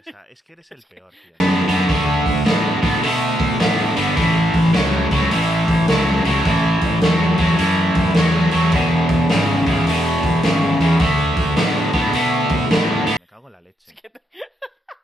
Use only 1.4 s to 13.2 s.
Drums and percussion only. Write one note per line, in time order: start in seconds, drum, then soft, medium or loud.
1.69 open hi-hat medium
1.89 kick loud
1.89 open hi-hat medium
2.26 kick medium
2.26 open hi-hat medium
2.46 snare loud
2.46 open hi-hat medium
2.83 kick medium
2.83 open hi-hat medium
3.03 open hi-hat medium
3.40 kick medium
3.40 open hi-hat soft
3.60 snare loud
3.60 open hi-hat medium
3.96 open hi-hat medium
4.17 kick loud
4.17 open hi-hat medium
4.54 kick medium
4.54 open hi-hat medium
4.74 snare loud
4.74 open hi-hat medium
5.11 kick medium
5.11 open hi-hat medium
5.31 open hi-hat medium
5.68 kick medium
5.68 open hi-hat medium
5.88 snare loud
5.88 open hi-hat medium
6.25 open hi-hat medium
6.45 kick loud
6.45 open hi-hat medium
6.81 kick medium
6.81 open hi-hat soft
7.01 snare loud
7.01 open hi-hat medium
7.38 kick medium
7.38 open hi-hat medium
7.58 open hi-hat medium
7.95 kick medium
7.95 open hi-hat medium
8.14 snare loud
8.14 open hi-hat medium
8.51 open hi-hat medium
8.72 kick loud
8.72 open hi-hat medium
9.09 kick medium
9.09 open hi-hat medium
9.29 snare loud
9.29 open hi-hat medium
9.66 kick medium
9.66 open hi-hat medium
9.87 open hi-hat medium
10.23 kick medium
10.23 open hi-hat medium
10.43 snare loud
10.43 open hi-hat medium
10.80 open hi-hat soft
11.00 kick loud
11.00 open hi-hat medium
11.36 kick medium
11.36 open hi-hat soft
11.56 snare loud
11.56 open hi-hat medium
11.93 kick medium
11.93 open hi-hat soft
12.13 open hi-hat medium
12.49 kick medium
12.49 open hi-hat soft
12.71 snare loud
12.71 open hi-hat medium
13.07 open hi-hat medium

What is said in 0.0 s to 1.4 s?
O sea, es que eres el peor, tío.